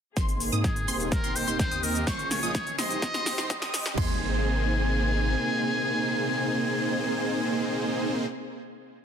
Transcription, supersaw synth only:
0.17 0.49 A#3 medium
0.17 0.49 C4 medium
0.17 0.49 D#4 medium
0.17 0.49 G#4 medium
0.17 0.49 C5 loud
0.52 0.77 A#3 medium
0.52 0.77 C4 medium
0.52 0.77 D#4 medium
0.52 0.77 G#4 medium
0.52 0.77 D#5 medium
0.88 1.21 A#3 medium
0.88 1.21 C4 medium
0.88 1.21 D#4 medium
0.88 1.21 G4 medium
0.88 1.21 C5 loud
1.24 1.45 A#3 medium
1.24 1.45 C4 medium
1.24 1.45 D#4 medium
1.24 1.45 G4 medium
1.24 1.45 C5 loud
1.48 1.69 A#3 medium
1.48 1.69 C4 medium
1.48 1.69 D#4 medium
1.48 1.69 G4 medium
1.48 1.69 C5 medium
1.71 2.04 A#3 medium
1.71 2.04 C4 medium
1.71 2.04 D#4 medium
1.71 2.04 G4 medium
1.71 2.04 D#5 medium
2.07 2.40 C#4 medium
2.07 2.40 C#5 loud
2.43 2.67 A#3 medium
2.43 2.67 C#4 medium
2.43 2.67 F4 medium
2.43 2.67 G#4 medium
2.43 2.67 D#5 medium
2.79 3.11 D#4 medium
2.79 3.11 G4 medium
2.79 3.11 C5 loud
3.14 3.35 D#4 medium
3.14 3.35 G4 medium
3.14 3.35 C5 loud
3.38 3.59 D#4 medium
3.38 3.59 G4 medium
3.38 3.59 C5 loud
3.62 3.95 D#4 medium
3.62 3.95 G4 medium
3.62 3.95 D#5 medium
3.98 8.26 A#3 medium
3.98 8.26 C4 medium
3.98 8.26 D#4 medium
3.98 8.26 G#4 medium
3.98 8.26 C5 medium

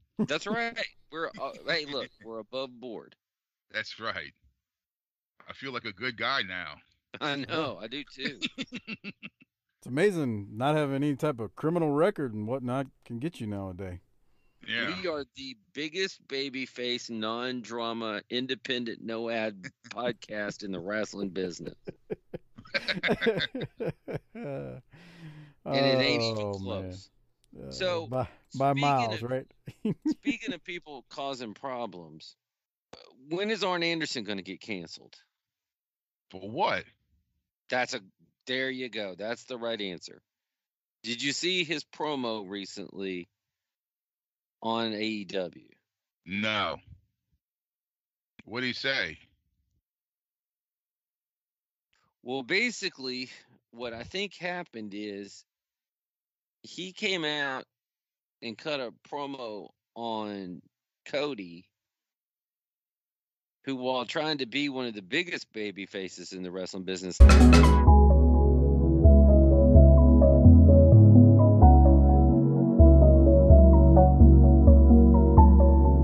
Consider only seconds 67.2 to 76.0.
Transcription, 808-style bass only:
67.20 67.84 C#2 loud
67.87 69.00 C#2 loud
69.04 69.72 C#2 loud
69.75 70.42 C#2 loud
70.45 70.90 E2 loud
70.92 71.59 G#2 loud
71.62 72.30 C#2 loud
72.79 73.47 C#2 loud
73.50 74.17 C#2 loud
74.20 74.65 C#2 loud
74.67 75.34 C#2 loud
75.37 76.03 C#2 loud

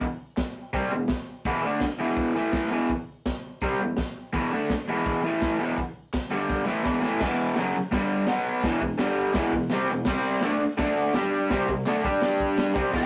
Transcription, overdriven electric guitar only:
0.73 0.91 C3 medium
0.73 0.92 G3 medium
0.73 0.92 C4 loud
0.92 1.06 E2 medium
0.92 1.07 B2 medium
1.46 1.63 E2 medium
1.46 1.64 B2 loud
1.46 1.64 E3 loud
1.64 1.81 D3 medium
1.64 1.82 A3 medium
1.64 1.83 D4 medium
1.82 muted overdriven electric guitar stroke medium
1.99 2.35 E2 medium
1.99 2.34 B2 loud
1.99 2.35 E3 medium
2.35 2.70 A2 medium
2.35 2.71 E3 medium
2.35 2.72 A3 loud
2.70 2.89 E2 loud
2.70 2.89 B2 medium
2.70 2.90 E3 loud
3.63 3.80 C3 loud
3.63 3.80 G3 medium
3.63 3.81 C4 loud
3.81 3.95 E2 medium
3.81 3.95 B2 medium
4.33 4.51 E2 loud
4.33 4.52 B2 loud
4.33 4.52 E3 loud
4.52 4.70 D3 medium
4.52 4.71 A3 medium
4.52 4.71 D4 loud
4.70 muted overdriven electric guitar stroke medium
4.89 5.24 E2 loud
4.89 5.23 B2 loud
4.89 5.23 E3 loud
5.24 5.59 A2 loud
5.24 5.59 E3 medium
5.24 5.60 A3 loud
5.59 5.77 E2 medium
5.59 5.78 B2 loud
5.59 5.78 E3 medium
6.31 6.67 G2 medium
6.31 6.65 D3 medium
6.31 6.66 G3 loud
6.65 6.84 A2 medium
6.65 6.84 E3 medium
6.65 6.85 A3 medium
6.83 7.02 E2 medium
6.83 7.01 B2 loud
6.83 7.01 E3 medium
7.01 7.20 A2 medium
7.01 7.21 E3 medium
7.01 7.21 A3 medium
7.21 7.56 E2 loud
7.21 7.57 B2 loud
7.21 7.58 E3 loud
7.56 7.74 F#2 loud
7.56 7.75 C#3 loud
7.56 7.75 F#3 loud
7.76 muted overdriven electric guitar stroke medium
7.91 8.28 G2 medium
7.91 8.27 D3 medium
7.91 8.28 G3 loud
8.27 8.63 B2 medium
8.27 8.64 F#3 medium
8.27 8.64 B3 loud
8.63 8.80 E2 medium
8.63 8.80 B2 loud
8.63 8.82 E3 loud
8.81 8.96 E2 medium
8.81 8.96 B2 medium
8.98 9.34 G2 loud
8.98 9.35 D3 loud
8.98 9.35 G3 loud
9.34 9.53 E2 loud
9.34 9.53 B2 loud
9.34 9.53 E3 loud
9.54 9.68 E2 medium
9.54 9.68 B2 medium
9.72 9.89 C3 medium
9.72 9.89 G3 loud
9.72 9.90 C4 medium
9.90 10.04 E2 medium
9.90 10.04 B2 medium
10.07 10.42 C3 loud
10.07 10.43 G3 loud
10.07 10.43 C4 loud
10.43 10.60 D3 medium
10.43 10.61 A3 loud
10.43 10.62 D4 loud
10.61 muted overdriven electric guitar stroke medium
10.78 11.13 D3 medium
10.78 11.14 A3 medium
10.78 11.14 D4 loud
11.15 11.50 G3 medium
11.15 11.50 D4 loud
11.15 11.50 G4 loud
11.50 11.67 C3 medium
11.50 11.67 G3 loud
11.50 11.68 C4 loud
11.69 11.83 C3 medium
11.69 11.83 G3 medium
11.87 12.04 D3 medium
11.87 12.03 A3 medium
11.87 12.04 D4 loud
12.04 12.75 G3 medium
12.04 12.75 D4 loud
12.04 12.76 G4 loud
12.74 12.92 C3 loud
12.74 12.93 G3 loud
12.74 12.93 C4 loud
12.93 13.06 E2 loud
12.93 13.06 B2 loud
12.93 13.06 E3 loud

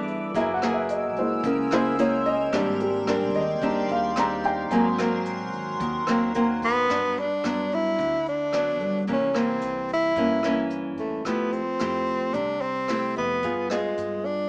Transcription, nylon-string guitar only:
0.00 0.33 G2 medium
0.00 0.33 E3 medium
0.00 0.33 B3 medium
0.00 0.33 D4 medium
0.35 1.42 F#3 medium
0.35 0.51 A#3 medium
0.35 0.51 E4 medium
0.35 0.52 G#4 medium
0.63 1.68 A#3 medium
0.63 1.67 E4 medium
0.63 1.68 G#4 medium
1.45 2.51 C#3 medium
1.72 1.95 A#3 medium
1.72 1.95 E4 medium
1.72 1.95 G#4 medium
1.99 2.34 A#3 medium
1.99 2.34 E4 medium
1.99 2.34 G#4 medium
2.52 3.59 G#2 medium
2.52 3.03 G3 medium
2.52 3.03 C4 medium
2.52 3.03 D4 medium
3.07 3.43 G3 medium
3.07 3.43 C4 medium
3.07 3.43 D4 medium
3.62 4.69 D#3 medium
3.62 4.13 G3 medium
3.62 4.13 C4 medium
3.62 4.13 D4 medium
4.17 4.69 G3 medium
4.17 4.69 C4 medium
4.17 4.70 D4 medium
4.71 5.78 G#2 medium
4.71 4.87 F#3 medium
4.71 4.88 A#3 medium
4.71 4.88 C4 medium
4.99 6.03 F#3 medium
4.99 6.03 A#3 medium
4.99 6.03 C4 medium
5.81 6.87 D#3 medium
6.09 6.31 F#3 medium
6.09 6.31 A#3 medium
6.09 6.32 C4 medium
6.35 6.85 F#3 medium
6.35 6.85 A#3 medium
6.35 6.86 C4 medium
6.89 7.96 G2 medium
6.89 7.25 F#3 soft
6.89 7.25 B3 medium
6.89 7.25 D4 medium
7.45 8.18 F#3 soft
7.45 8.17 B3 soft
7.45 8.18 D4 soft
7.98 9.05 D3 soft
8.53 9.05 F#3 soft
8.53 9.06 B3 medium
8.53 9.06 D4 medium
9.08 10.14 C3 medium
9.08 9.30 E3 medium
9.08 9.31 A#3 medium
9.08 9.31 C#4 medium
9.34 10.12 E3 soft
9.34 10.12 A#3 soft
10.17 11.23 G2 soft
10.17 10.40 E3 soft
10.17 10.40 A#3 medium
10.17 10.40 C#4 medium
10.45 11.22 E3 medium
10.45 11.22 A#3 medium
10.45 11.22 C#4 medium
11.27 12.32 F3 medium
11.27 11.61 A3 medium
11.27 11.61 E4 soft
11.27 11.61 G4 soft
11.80 12.53 A3 medium
11.80 12.54 E4 soft
11.80 12.54 G4 medium
12.34 13.40 C3 soft
12.89 13.41 A3 medium
12.89 13.42 E4 soft
12.89 13.42 G4 medium
13.43 13.66 B3 soft
13.43 13.67 F4 soft
13.43 13.67 G#4 medium
13.71 14.48 B3 medium
13.71 14.48 F4 medium
13.71 14.49 G#4 medium

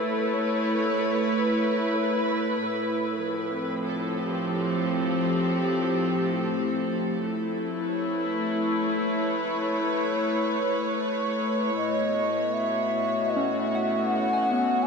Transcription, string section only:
0.00 2.60 A3 medium
0.00 4.14 E4 medium
0.00 3.81 B4 medium
0.00 2.60 C#5 medium
2.62 7.20 A2 medium
3.14 7.19 F3 medium
3.51 7.20 C4 medium
3.86 8.63 A4 medium
4.24 7.20 G4 medium
7.21 11.79 A3 medium
7.35 11.79 E4 medium
7.76 13.62 B4 medium
7.84 14.87 C#5 medium
11.78 14.87 A2 medium
11.98 14.87 B3 medium
11.98 14.87 F#4 medium
12.73 14.87 F#5 medium

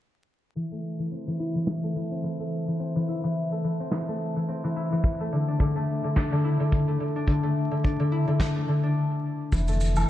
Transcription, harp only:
0.56 0.98 E3 medium
0.71 1.83 A3 medium
0.99 1.26 E3 medium
1.11 2.11 C4 medium
1.27 1.54 E3 medium
1.39 3.08 E4 medium
1.55 1.94 E3 medium
1.83 2.39 A3 medium
1.96 2.22 E3 medium
2.11 2.79 C4 medium
2.24 2.66 E3 medium
2.40 3.51 A3 medium
2.67 2.94 E3 medium
2.80 3.80 C4 medium
2.96 3.22 E3 medium
3.08 4.76 E4 medium
3.24 3.63 E3 medium
3.52 4.08 A3 medium
3.64 3.91 E3 medium
3.80 4.48 C4 medium
3.92 4.35 E3 medium
4.08 5.20 A3 medium
4.36 4.63 E3 medium
4.48 7.48 C4 medium
4.64 4.91 E3 medium
4.76 6.44 E4 medium
4.92 5.09 E3 medium
5.20 5.75 A3 medium
5.32 5.59 D3 medium
5.48 6.16 D4 medium
5.60 6.03 D3 medium
5.76 6.87 A3 medium
6.04 6.31 D3 medium
6.16 7.15 D4 medium
6.32 6.59 D3 medium
6.44 8.11 E4 medium
6.60 6.99 D3 medium
6.88 7.43 A3 medium
7.00 7.27 D3 medium
7.16 7.83 D4 medium
7.28 7.70 D3 medium
7.43 8.55 A3 medium
7.71 7.98 D3 medium
7.84 8.83 D4 medium
8.00 8.26 D3 medium
8.12 10.10 E4 medium
8.28 8.67 D3 medium
8.56 9.68 A3 medium
8.68 9.57 D3 medium
8.83 10.10 D4 medium
9.52 9.95 E3 medium
9.68 10.10 A3 medium
9.96 10.10 E3 medium

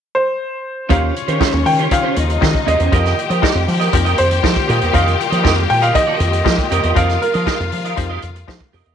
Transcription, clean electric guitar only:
0.89 1.13 C#4 medium
0.89 1.13 G4 medium
0.89 1.14 C5 medium
1.15 muted clean electric guitar stroke soft
1.28 1.39 C#4 medium
1.28 1.40 G4 medium
1.28 1.41 C5 medium
1.40 1.58 C#4 medium
1.40 1.53 G4 medium
1.40 1.51 C5 medium
1.52 muted clean electric guitar stroke soft
1.65 muted clean electric guitar stroke soft
1.78 1.90 C#4 medium
1.78 1.91 G4 medium
1.78 1.92 C5 medium
1.91 muted clean electric guitar stroke soft
2.03 2.15 C#4 medium
2.03 2.16 G4 medium
2.03 2.16 C5 medium
2.16 muted clean electric guitar stroke soft
2.29 muted clean electric guitar stroke soft
2.41 muted clean electric guitar stroke soft
2.54 muted clean electric guitar stroke soft
2.66 2.80 C#4 medium
2.66 2.79 G4 medium
2.66 2.78 C5 medium
2.79 2.95 C#4 medium
2.79 2.91 G4 medium
2.79 2.93 C5 medium
2.92 3.16 G4 medium
2.92 3.16 A#4 medium
2.92 3.17 D#5 medium
3.17 muted clean electric guitar stroke soft
3.30 3.41 G4 medium
3.30 3.42 A#4 medium
3.30 3.43 D#5 medium
3.42 3.62 G4 medium
3.42 3.55 A#4 medium
3.42 3.54 D#5 medium
3.55 muted clean electric guitar stroke soft
3.67 muted clean electric guitar stroke soft
3.80 3.91 G4 soft
3.80 3.92 A#4 medium
3.80 3.93 D#5 medium
3.93 muted clean electric guitar stroke soft
4.05 4.17 G4 medium
4.05 4.17 A#4 medium
4.05 4.18 D#5 medium
4.18 muted clean electric guitar stroke soft
4.30 muted clean electric guitar stroke soft
4.43 muted clean electric guitar stroke soft
4.55 muted clean electric guitar stroke soft
4.68 4.81 G4 medium
4.68 4.80 A#4 medium
4.68 4.79 D#5 medium
4.80 4.92 G4 medium
4.80 4.93 A#4 medium
4.80 4.94 D#5 medium
4.93 5.17 G4 medium
4.93 5.18 A#4 medium
4.93 5.18 D#5 loud
5.19 muted clean electric guitar stroke soft
5.31 5.43 G4 medium
5.31 5.44 A#4 medium
5.31 5.45 D#5 medium
5.44 5.63 G4 medium
5.44 5.57 A#4 medium
5.44 5.56 D#5 medium
5.57 muted clean electric guitar stroke soft
5.69 muted clean electric guitar stroke soft
5.82 5.93 G4 medium
5.82 5.94 A#4 medium
5.82 5.95 D#5 medium
5.95 muted clean electric guitar stroke soft
6.07 6.19 G4 medium
6.07 6.19 A#4 medium
6.07 6.20 D#5 medium
6.20 muted clean electric guitar stroke soft
6.33 muted clean electric guitar stroke soft
6.45 muted clean electric guitar stroke soft
6.58 muted clean electric guitar stroke soft
6.71 6.84 G4 medium
6.71 6.83 A#4 medium
6.71 6.82 D#5 medium
6.83 6.95 G4 soft
6.83 6.95 A#4 medium
6.83 6.96 D#5 medium
6.96 7.19 G4 medium
6.96 7.20 A#4 loud
6.96 7.20 D#5 loud
7.21 muted clean electric guitar stroke soft
7.34 7.45 G4 soft
7.34 7.47 A#4 medium
7.34 7.47 D#5 medium
7.47 7.65 G4 medium
7.47 7.59 A#4 medium
7.47 7.58 D#5 medium
7.59 muted clean electric guitar stroke soft
7.72 muted clean electric guitar stroke soft
7.85 7.96 G4 soft
7.85 7.97 A#4 medium
7.85 7.97 D#5 medium
7.97 muted clean electric guitar stroke soft
8.09 8.21 G4 medium
8.09 8.22 A#4 medium
8.09 8.23 D#5 medium
8.23 muted clean electric guitar stroke medium
8.35 muted clean electric guitar stroke soft
8.48 muted clean electric guitar stroke soft
8.60 muted clean electric guitar stroke soft
8.73 8.86 G4 medium
8.73 8.85 A#4 medium
8.73 8.84 D#5 medium
8.85 8.95 G4 medium
8.85 8.95 A#4 medium
8.85 8.95 D#5 medium

